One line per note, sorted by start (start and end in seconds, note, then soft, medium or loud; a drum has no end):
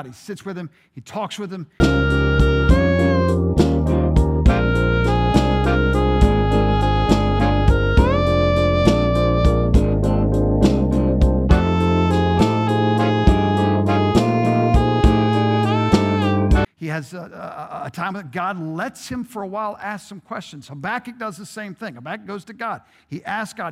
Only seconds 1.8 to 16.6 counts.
1.80 2.66 C#2 medium
1.80 4.41 F3 medium
1.80 2.00 G3 soft
1.80 4.41 C#4 medium
1.80 2.03 C#4 soft
1.80 1.99 C#4 soft
1.80 4.41 D#4 medium
1.80 1.98 F4 soft
1.80 2.03 F4 medium
1.80 4.41 G4 medium
1.80 2.03 G4 soft
1.80 2.36 A#4 medium
1.80 2.03 C5 medium
1.80 snare medium
1.80 closed hi-hat medium
2.10 2.32 C#4 medium
2.10 2.33 F4 soft
2.10 2.33 G4 soft
2.10 2.33 A#4 medium
2.10 closed hi-hat medium
2.39 2.62 C#4 medium
2.39 2.62 F4 soft
2.39 2.62 G4 soft
2.39 2.62 A#4 medium
2.39 2.67 A#4 medium
2.39 kick medium
2.39 closed hi-hat medium
2.69 3.55 F2 medium
2.69 2.87 D#3 medium
2.69 2.88 G3 medium
2.69 2.91 C#4 soft
2.69 2.88 C#4 medium
2.69 2.92 F4 soft
2.69 2.88 F4 medium
2.69 2.91 G4 soft
2.69 2.91 C#5 medium
2.69 3.13 C#5 medium
2.69 kick medium
2.69 closed hi-hat medium
2.98 3.20 C#4 medium
2.98 3.17 C#4 soft
2.98 3.20 F4 soft
2.98 3.17 F4 soft
2.98 3.21 G4 soft
2.98 3.21 A#4 medium
2.98 closed hi-hat medium
3.03 3.18 G3 soft
3.13 3.32 C5 medium
3.28 3.50 C#4 medium
3.28 3.50 F4 soft
3.28 3.50 G4 medium
3.28 3.50 A#4 medium
3.28 closed hi-hat medium
3.57 4.42 D#2 medium
3.57 3.79 C#4 medium
3.57 3.79 F4 medium
3.57 3.76 F4 medium
3.57 3.80 G4 medium
3.57 3.80 A#4 medium
3.57 snare medium
3.57 closed hi-hat medium
3.62 3.78 G3 soft
3.62 3.77 C#4 soft
3.86 4.06 D#3 medium
3.86 4.08 C#4 medium
3.86 4.08 F4 medium
3.86 4.08 G4 medium
3.86 4.09 C5 medium
3.86 4.14 D#5 medium
3.86 closed hi-hat medium
3.90 4.06 G3 medium
3.90 4.06 C#4 medium
3.90 4.07 F4 medium
4.16 4.38 C#4 medium
4.16 4.38 F4 medium
4.16 4.38 G4 medium
4.16 4.38 A#4 medium
4.16 4.43 A#5 soft
4.16 kick medium
4.16 closed hi-hat medium
4.45 5.31 A#1 medium
4.45 4.64 A#2 medium
4.45 7.95 G#3 medium
4.45 4.64 G#3 medium
4.45 7.95 C4 medium
4.45 4.64 C4 medium
4.45 4.67 D4 medium
4.45 7.95 D4 medium
4.45 4.67 F4 medium
4.45 4.67 G#4 medium
4.45 7.95 A#4 medium
4.45 4.68 C5 medium
4.45 kick medium
4.45 closed hi-hat medium
4.49 4.65 D4 medium
4.49 4.58 F4 medium
4.49 4.57 G4 medium
4.49 5.10 A#4 medium
4.74 4.97 D4 medium
4.74 4.97 F4 soft
4.74 4.97 G#4 soft
4.74 4.97 C5 medium
4.74 closed hi-hat medium
5.04 5.27 D4 medium
5.04 5.27 F4 soft
5.04 5.27 G#4 soft
5.04 5.27 C5 medium
5.04 snare soft
5.04 closed hi-hat medium
5.09 5.65 G#4 medium
5.34 6.20 C2 medium
5.34 5.53 G#3 soft
5.34 5.52 C4 soft
5.34 5.51 D4 soft
5.34 5.56 D4 medium
5.34 5.56 F4 soft
5.34 5.56 G#4 soft
5.34 5.56 C5 medium
5.34 snare medium
5.34 closed hi-hat medium
5.64 5.86 D4 medium
5.64 5.86 F4 soft
5.64 5.74 F4 medium
5.64 5.74 G4 medium
5.64 5.86 G#4 soft
5.64 5.92 A#4 medium
5.64 5.86 C5 medium
5.64 closed hi-hat medium
5.93 6.15 D4 medium
5.93 6.15 F4 soft
5.93 6.15 G#4 soft
5.93 6.77 G#4 medium
5.93 6.15 C5 medium
5.93 closed hi-hat medium
6.21 7.07 G#1 medium
6.21 6.39 A#2 medium
6.21 6.40 G#3 medium
6.21 6.40 C4 medium
6.21 6.44 D4 soft
6.21 6.40 D4 medium
6.21 6.44 F4 soft
6.21 6.44 G#4 soft
6.21 6.44 D5 medium
6.21 kick medium
6.21 closed hi-hat medium
6.51 6.70 G#3 soft
6.51 6.70 C4 soft
6.51 6.69 D4 soft
6.51 6.74 D4 medium
6.51 6.73 F4 soft
6.51 6.73 G#4 medium
6.51 6.74 A#4 medium
6.51 closed hi-hat medium
6.81 7.03 D4 medium
6.81 7.03 F4 soft
6.81 7.36 G#4 medium
6.81 7.03 G#4 soft
6.81 7.03 C5 medium
6.81 closed hi-hat medium
7.09 7.95 G1 medium
7.09 7.28 G#3 soft
7.09 7.28 C4 soft
7.09 7.27 D4 soft
7.09 7.32 D4 medium
7.09 7.32 F4 soft
7.09 7.32 G#4 soft
7.09 7.32 C5 medium
7.09 snare medium
7.09 closed hi-hat medium
7.39 7.57 A#2 medium
7.39 7.57 G#3 soft
7.39 7.58 C4 medium
7.39 7.48 C#4 medium
7.39 7.61 D4 medium
7.39 7.58 D4 medium
7.39 7.62 F4 soft
7.39 7.49 F4 medium
7.39 7.72 G#4 medium
7.39 7.62 G#4 soft
7.39 7.62 D5 medium
7.39 closed hi-hat medium
7.67 7.91 D4 soft
7.67 7.91 F4 soft
7.67 7.91 G#4 soft
7.67 8.00 A#4 medium
7.67 7.91 C5 medium
7.67 kick medium
7.67 closed hi-hat medium
7.97 8.83 F1 medium
7.97 8.15 A#2 medium
7.97 8.16 G#3 medium
7.97 8.27 A3 medium
7.97 8.27 B3 medium
7.97 8.16 C4 medium
7.97 8.27 C#4 medium
7.97 8.20 D4 medium
7.97 8.17 D4 medium
7.97 8.27 D#4 medium
7.97 8.20 F4 medium
7.97 8.20 G#4 medium
7.97 8.20 C5 medium
7.97 9.75 D5 loud
7.97 kick medium
7.97 closed hi-hat medium
8.26 11.47 G#3 medium
8.26 11.47 A#3 medium
8.26 11.47 C4 medium
8.26 11.47 D4 medium
8.26 8.49 D4 medium
8.26 8.49 F4 soft
8.26 8.49 G#4 soft
8.26 8.49 C5 medium
8.26 closed hi-hat medium
8.56 8.78 D4 soft
8.56 8.78 F4 soft
8.56 8.78 G#4 soft
8.56 8.79 C5 medium
8.56 closed hi-hat medium
8.85 9.71 A#1 medium
8.85 9.05 G#3 soft
8.85 9.05 C4 soft
8.85 9.08 D4 medium
8.85 9.04 D4 soft
8.85 9.08 F4 medium
8.85 9.08 G#4 medium
8.85 9.08 D5 medium
8.85 snare loud
8.85 closed hi-hat medium
9.15 9.37 D4 medium
9.15 9.37 F4 medium
9.15 9.37 G#4 medium
9.15 9.37 C5 medium
9.15 closed hi-hat medium
9.45 9.67 D4 medium
9.45 9.67 F4 medium
9.45 9.67 G#4 medium
9.45 9.67 A#4 medium
9.45 kick medium
9.45 closed hi-hat medium
9.74 10.60 G#1 medium
9.74 9.92 A#2 medium
9.74 9.92 G#3 medium
9.74 9.93 C4 medium
9.74 9.96 D4 medium
9.74 9.93 D4 medium
9.74 9.96 F4 soft
9.74 9.96 G#4 medium
9.74 9.97 A#4 medium
9.74 kick medium
9.74 closed hi-hat medium
10.03 10.23 G#3 soft
10.03 10.22 C4 soft
10.03 10.25 D4 medium
10.03 10.22 D4 medium
10.03 10.25 F4 medium
10.03 10.25 G#4 medium
10.03 10.25 C5 medium
10.03 closed hi-hat medium
10.32 10.54 D4 medium
10.32 10.55 F4 medium
10.32 10.55 G#4 medium
10.32 10.55 C5 medium
10.32 closed hi-hat medium
10.61 11.48 C2 medium
10.61 10.81 G#3 soft
10.61 10.81 C4 soft
10.61 10.84 D4 medium
10.61 10.80 D4 medium
10.61 10.84 F4 medium
10.61 10.84 G#4 medium
10.61 10.84 C5 medium
10.61 snare medium
10.61 closed hi-hat medium
10.91 11.09 A#2 medium
10.91 11.10 G#3 medium
10.91 11.11 C4 medium
10.91 11.14 D4 medium
10.91 11.11 D4 medium
10.91 11.14 F4 medium
10.91 11.14 G#4 medium
10.91 11.14 C5 medium
10.91 closed hi-hat medium
11.21 11.43 D4 medium
11.21 11.43 F4 soft
11.21 11.43 G#4 soft
11.21 11.43 C5 medium
11.21 kick medium
11.21 closed hi-hat medium
11.49 12.36 F2 medium
11.49 11.68 F3 medium
11.49 15.00 F3 medium
11.49 11.68 A3 medium
11.49 15.01 A3 medium
11.49 11.57 D4 medium
11.49 11.72 D#4 medium
11.49 15.00 D#4 medium
11.49 11.69 D#4 medium
11.49 15.01 F4 medium
11.49 11.59 F#4 medium
11.49 11.72 G4 medium
11.49 11.69 G4 medium
11.49 11.72 A4 medium
11.49 12.12 A4 medium
11.49 11.73 C5 medium
11.49 kick medium
11.49 closed hi-hat medium
11.80 12.02 D#4 medium
11.80 12.02 G4 soft
11.80 12.02 A4 soft
11.80 12.02 C5 medium
11.80 closed hi-hat soft
12.09 12.32 D#4 medium
12.09 12.32 G4 soft
12.09 12.41 G#4 medium
12.09 12.32 A4 soft
12.09 12.32 C5 medium
12.09 snare soft
12.09 closed hi-hat medium
12.37 13.25 A2 medium
12.37 12.58 A3 soft
12.37 12.61 D#4 soft
12.37 12.57 D#4 soft
12.37 12.56 G4 soft
12.37 12.61 G4 soft
12.37 12.70 A4 medium
12.37 12.61 A4 soft
12.37 12.61 C5 medium
12.37 snare medium
12.37 closed hi-hat medium
12.69 12.91 D#4 soft
12.69 12.91 G4 soft
12.69 12.98 G#4 medium
12.69 12.91 A4 soft
12.69 12.91 C5 medium
12.69 closed hi-hat medium
12.97 13.07 C#4 medium
12.97 13.20 D#4 soft
12.97 13.07 F4 medium
12.97 13.20 G4 soft
12.97 13.83 G#4 medium
12.97 13.20 A4 soft
12.97 13.20 C5 medium
12.97 closed hi-hat medium
13.27 14.13 G2 medium
13.27 13.45 F3 medium
13.27 13.45 A3 medium
13.27 13.49 D#4 soft
13.27 13.46 D#4 medium
13.27 13.49 G4 soft
13.27 13.46 G4 medium
13.27 13.50 A4 soft
13.27 13.50 D#5 medium
13.27 kick medium
13.27 closed hi-hat medium
13.57 13.79 D#4 medium
13.57 13.76 D#4 soft
13.57 13.79 G4 soft
13.57 13.75 G4 soft
13.57 13.79 A4 soft
13.57 13.79 C5 medium
13.57 closed hi-hat medium
13.61 13.77 A3 soft
13.86 13.96 C#4 medium
13.86 14.09 D#4 soft
13.86 13.95 F4 medium
13.86 14.09 G4 soft
13.86 14.20 G#4 medium
13.86 14.09 A4 soft
13.86 14.09 D#5 medium
13.86 closed hi-hat medium
14.15 15.01 A#2 medium
14.15 14.35 A3 soft
14.15 14.38 D#4 soft
14.15 14.34 D#4 soft
14.15 14.33 G4 soft
14.15 14.38 G4 soft
14.15 14.38 A4 soft
14.15 14.38 C5 medium
14.15 snare medium
14.15 closed hi-hat medium
14.19 14.78 F4 medium
14.44 14.62 F3 soft
14.44 14.63 A3 soft
14.44 14.63 D#4 soft
14.44 14.68 D#4 soft
14.44 14.68 G4 soft
14.44 14.64 G4 medium
14.44 14.68 A4 soft
14.44 14.68 D#5 medium
14.44 closed hi-hat medium
14.74 14.97 D#4 soft
14.74 14.97 G4 soft
14.74 15.64 G#4 medium
14.74 14.98 A4 soft
14.74 14.98 C5 medium
14.74 kick medium
14.74 closed hi-hat medium
15.03 15.90 A2 medium
15.03 15.22 F3 medium
15.03 16.65 A3 medium
15.03 15.22 A3 medium
15.03 16.65 D#4 medium
15.03 15.26 D#4 medium
15.03 15.22 D#4 medium
15.03 16.65 F4 medium
15.03 15.27 G4 medium
15.03 15.23 G4 medium
15.03 15.27 A4 medium
15.03 15.27 C5 medium
15.03 16.65 G5 medium
15.03 kick medium
15.03 closed hi-hat medium
15.33 15.56 D#4 medium
15.33 15.57 G4 soft
15.33 15.56 A4 soft
15.33 15.57 D5 medium
15.33 closed hi-hat medium
15.63 15.85 D#4 medium
15.63 15.86 G4 soft
15.63 15.86 A4 soft
15.63 16.25 A4 medium
15.63 15.86 D#5 medium
15.63 closed hi-hat medium
15.92 16.65 G2 medium
15.92 16.14 D#4 medium
15.92 16.11 D#4 soft
15.92 16.14 G4 soft
15.92 16.11 G4 soft
15.92 16.14 A4 soft
15.92 16.15 C5 medium
15.92 snare loud
15.92 closed hi-hat medium
15.96 16.12 A3 soft
16.22 16.44 D#4 medium
16.22 16.44 G4 soft
16.22 16.49 G4 medium
16.22 16.44 A4 soft
16.22 16.44 C5 medium
16.22 closed hi-hat medium
16.51 16.63 D4 medium
16.51 16.65 D#4 medium
16.51 16.63 F#4 medium
16.51 16.65 G4 soft
16.51 16.65 A4 soft
16.51 16.65 A4 medium
16.51 16.65 D5 medium
16.51 kick medium
16.51 closed hi-hat medium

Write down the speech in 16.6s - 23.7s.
He has a, a, a time that God lets him for a while ask some questions. Habakkuk does the same thing. Habakkuk goes to God. He asks God.